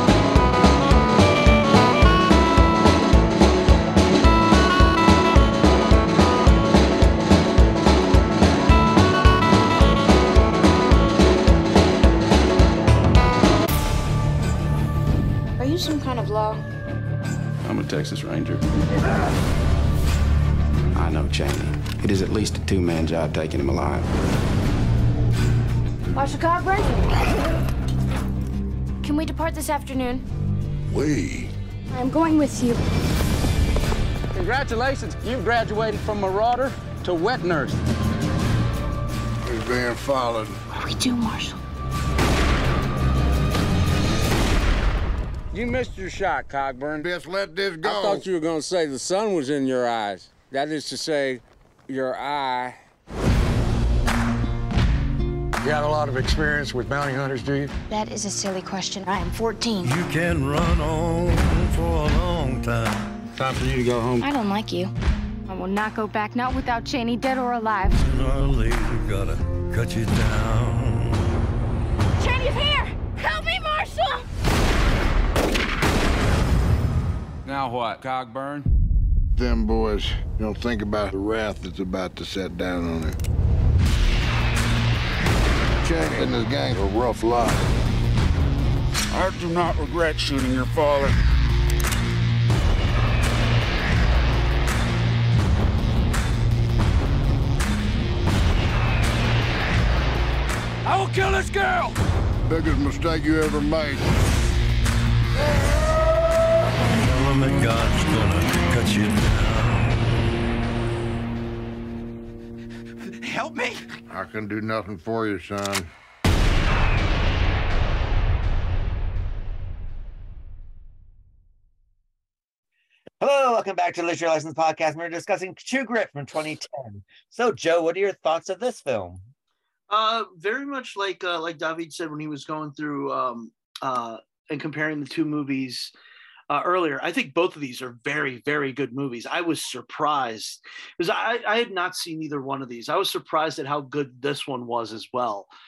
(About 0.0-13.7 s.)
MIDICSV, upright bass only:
0, 0, Header, 1, 3, 480
1, 0, Start_track
1, 0, Key_signature, 3, "major"
1, 0, Tempo, 278164
1, 1575, Time_signature, 4, 2, 24, 8
1, 23596, End_track
2, 0, Start_track
2, 0, Title_t, "Upright bass"
2, 0, Program_c, 0, 32
2, 153, Note_on_c, 0, 32, 96
2, 377, Note_off_c, 0, 32, 0
2, 616, Note_on_c, 0, 35, 100
2, 846, Note_off_c, 0, 35, 0
2, 1107, Note_on_c, 0, 37, 88
2, 1333, Note_off_c, 0, 37, 0
2, 1574, Note_on_c, 0, 38, 102
2, 1805, Note_off_c, 0, 38, 0
2, 2064, Note_on_c, 0, 42, 92
2, 2290, Note_off_c, 0, 42, 0
2, 2528, Note_on_c, 0, 45, 101
2, 2761, Note_off_c, 0, 45, 0
2, 3019, Note_on_c, 0, 45, 93
2, 3247, Note_off_c, 0, 45, 0
2, 3492, Note_on_c, 0, 33, 101
2, 3723, Note_off_c, 0, 33, 0
2, 4000, Note_on_c, 0, 37, 94
2, 4219, Note_off_c, 0, 37, 0
2, 4445, Note_on_c, 0, 40, 95
2, 4679, Note_off_c, 0, 40, 0
2, 4936, Note_on_c, 0, 40, 91
2, 5165, Note_off_c, 0, 40, 0
2, 5403, Note_on_c, 0, 33, 89
2, 5637, Note_off_c, 0, 33, 0
2, 5887, Note_on_c, 0, 37, 88
2, 6120, Note_off_c, 0, 37, 0
2, 6356, Note_on_c, 0, 40, 92
2, 6593, Note_off_c, 0, 40, 0
2, 6843, Note_on_c, 0, 40, 89
2, 7077, Note_off_c, 0, 40, 0
2, 7320, Note_on_c, 0, 33, 95
2, 7556, Note_off_c, 0, 33, 0
2, 7813, Note_on_c, 0, 37, 90
2, 8043, Note_off_c, 0, 37, 0
2, 8285, Note_on_c, 0, 40, 100
2, 8518, Note_off_c, 0, 40, 0
2, 8773, Note_on_c, 0, 40, 96
2, 9003, Note_off_c, 0, 40, 0
2, 9247, Note_on_c, 0, 33, 98
2, 9480, Note_off_c, 0, 33, 0
2, 9741, Note_on_c, 0, 37, 90
2, 9968, Note_off_c, 0, 37, 0
2, 10202, Note_on_c, 0, 40, 100
2, 10437, Note_off_c, 0, 40, 0
2, 10701, Note_on_c, 0, 40, 88
2, 10928, Note_off_c, 0, 40, 0
2, 11163, Note_on_c, 0, 33, 100
2, 11398, Note_off_c, 0, 33, 0
2, 11648, Note_on_c, 0, 37, 98
2, 11880, Note_off_c, 0, 37, 0
2, 12120, Note_on_c, 0, 40, 99
2, 12355, Note_off_c, 0, 40, 0
2, 12607, Note_on_c, 0, 40, 85
2, 12840, Note_off_c, 0, 40, 0
2, 13086, Note_on_c, 0, 33, 96
2, 13319, Note_off_c, 0, 33, 0
2, 13573, Note_on_c, 0, 37, 94
2, 13803, Note_off_c, 0, 37, 0
2, 14048, Note_on_c, 0, 40, 95
2, 14281, Note_off_c, 0, 40, 0
2, 14531, Note_on_c, 0, 40, 94
2, 14762, Note_off_c, 0, 40, 0
2, 15007, Note_on_c, 0, 38, 93
2, 15240, Note_off_c, 0, 38, 0
2, 15499, Note_on_c, 0, 42, 95
2, 15727, Note_off_c, 0, 42, 0
2, 15956, Note_on_c, 0, 45, 97
2, 16193, Note_off_c, 0, 45, 0
2, 16456, Note_on_c, 0, 45, 91
2, 16685, Note_off_c, 0, 45, 0
2, 16921, Note_on_c, 0, 33, 101
2, 17157, Note_off_c, 0, 33, 0
2, 17421, Note_on_c, 0, 37, 87
2, 17648, Note_off_c, 0, 37, 0
2, 17875, Note_on_c, 0, 40, 106
2, 18113, Note_off_c, 0, 40, 0
2, 18399, Note_on_c, 0, 40, 83
2, 18619, Note_off_c, 0, 40, 0
2, 18834, Note_on_c, 0, 33, 90
2, 19072, Note_off_c, 0, 33, 0
2, 19337, Note_on_c, 0, 37, 89
2, 19566, Note_off_c, 0, 37, 0
2, 19802, Note_on_c, 0, 40, 97
2, 20037, Note_off_c, 0, 40, 0
2, 20306, Note_on_c, 0, 40, 88
2, 20531, Note_off_c, 0, 40, 0
2, 20767, Note_on_c, 0, 33, 97
2, 21000, Note_off_c, 0, 33, 0
2, 21276, Note_on_c, 0, 37, 93
2, 21498, Note_off_c, 0, 37, 0
2, 21736, Note_on_c, 0, 40, 93
2, 21966, Note_off_c, 0, 40, 0
2, 22218, Note_on_c, 0, 38, 85
2, 22447, Note_off_c, 0, 38, 0
2, 22694, Note_on_c, 0, 28, 100
2, 22925, Note_off_c, 0, 28, 0
2, 23198, Note_on_c, 0, 32, 91
2, 23419, Note_off_c, 0, 32, 0
2, 23596, End_track
3, 0, Start_track
3, 0, Title_t, "Muted upright bass strokes"
3, 904, Note_on_c, 9, 29, 71
3, 1077, Note_off_c, 9, 29, 0
3, 1375, Note_on_c, 9, 29, 74
3, 1548, Note_off_c, 9, 29, 0
3, 2335, Note_on_c, 9, 29, 79
3, 2507, Note_off_c, 9, 29, 0
3, 2822, Note_on_c, 9, 29, 72
3, 2994, Note_off_c, 9, 29, 0
3, 3306, Note_on_c, 9, 29, 74
3, 3479, Note_off_c, 9, 29, 0
3, 4268, Note_on_c, 9, 29, 69
3, 4440, Note_off_c, 9, 29, 0
3, 4740, Note_on_c, 9, 29, 71
3, 4913, Note_off_c, 9, 29, 0
3, 5222, Note_on_c, 9, 29, 75
3, 5395, Note_off_c, 9, 29, 0
3, 5698, Note_on_c, 9, 29, 74
3, 5870, Note_off_c, 9, 29, 0
3, 6176, Note_on_c, 9, 29, 71
3, 6348, Note_off_c, 9, 29, 0
3, 6644, Note_on_c, 9, 29, 76
3, 6817, Note_off_c, 9, 29, 0
3, 7127, Note_on_c, 9, 29, 70
3, 7299, Note_off_c, 9, 29, 0
3, 8575, Note_on_c, 9, 29, 74
3, 8747, Note_off_c, 9, 29, 0
3, 9054, Note_on_c, 9, 29, 78
3, 9226, Note_off_c, 9, 29, 0
3, 10506, Note_on_c, 9, 29, 78
3, 10679, Note_off_c, 9, 29, 0
3, 10978, Note_on_c, 9, 29, 73
3, 11151, Note_off_c, 9, 29, 0
3, 12422, Note_on_c, 9, 29, 72
3, 12594, Note_off_c, 9, 29, 0
3, 12887, Note_on_c, 9, 29, 74
3, 13060, Note_off_c, 9, 29, 0
3, 14325, Note_on_c, 9, 29, 75
3, 14497, Note_off_c, 9, 29, 0
3, 14816, Note_on_c, 9, 29, 71
3, 14988, Note_off_c, 9, 29, 0
3, 16258, Note_on_c, 9, 29, 77
3, 16431, Note_off_c, 9, 29, 0
3, 16733, Note_on_c, 9, 29, 74
3, 16905, Note_off_c, 9, 29, 0
3, 17714, Note_on_c, 9, 29, 73
3, 17886, Note_off_c, 9, 29, 0
3, 18191, Note_on_c, 9, 29, 78
3, 18364, Note_off_c, 9, 29, 0
3, 18653, Note_on_c, 9, 29, 73
3, 18826, Note_off_c, 9, 29, 0
3, 20104, Note_on_c, 9, 29, 72
3, 20277, Note_off_c, 9, 29, 0
3, 20603, Note_on_c, 9, 29, 74
3, 20775, Note_off_c, 9, 29, 0
3, 21082, Note_on_c, 9, 29, 72
3, 21255, Note_off_c, 9, 29, 0
3, 21571, Note_on_c, 9, 29, 79
3, 21743, Note_off_c, 9, 29, 0
3, 22029, Note_on_c, 9, 29, 73
3, 22202, Note_off_c, 9, 29, 0
3, 22986, Note_on_c, 9, 29, 73
3, 23158, Note_off_c, 9, 29, 0
3, 23474, Note_on_c, 9, 29, 76
3, 23596, Note_off_c, 9, 29, 0
3, 23596, End_track
0, 0, End_of_file